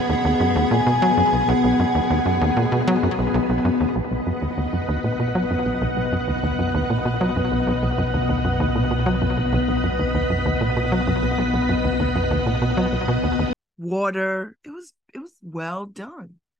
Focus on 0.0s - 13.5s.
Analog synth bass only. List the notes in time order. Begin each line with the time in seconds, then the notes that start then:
0.09 D#2
0.25 D#2
0.40 F#2
0.56 D#2
0.71 A#2
0.87 B2
1.02 F#3
1.18 F#2
1.33 B1
1.48 B1
1.64 B1
1.80 F#2
1.95 D#2
2.10 D#2
2.26 F#2
2.41 D#2
2.57 A#2
2.72 B2
2.88 F#3
3.03 F#2
3.19 B1
3.34 B1
3.49 B1
3.65 F#2
3.81 D#2
3.96 B1
4.11 B1
4.27 F#2
4.42 D#2
4.58 D#2
4.73 F#2
4.89 D#2
5.04 A#2
5.20 B2
5.35 F#3
5.51 F#2
5.66 B1
5.82 B1
5.97 B1
6.12 F#2
6.28 D#2
6.43 D#2
6.59 F#2
6.74 D#2
6.90 A#2
7.05 B2
7.21 F#3
7.36 F#2
7.52 B1
7.67 B1
7.83 B1
7.98 F#2
8.14 D#2
8.29 D#2
8.45 F#2
8.60 D#2
8.75 A#2
8.91 B2
9.06 F#3
9.22 F#2
9.37 B1
9.53 B1
9.68 B1
9.84 F#2
9.99 D#2
10.15 D#2
10.30 F#2
10.46 D#2
10.61 A#2
10.77 B2
10.92 F#3
11.07 F#2
11.23 B1
11.38 B1
11.54 B1
11.69 F#2
11.84 D#2
12.00 D#2
12.15 F#2
12.31 D#2
12.46 A#2
12.62 B2
12.77 F#3
12.93 B1
13.08 B2
13.24 D#2
13.39 D#2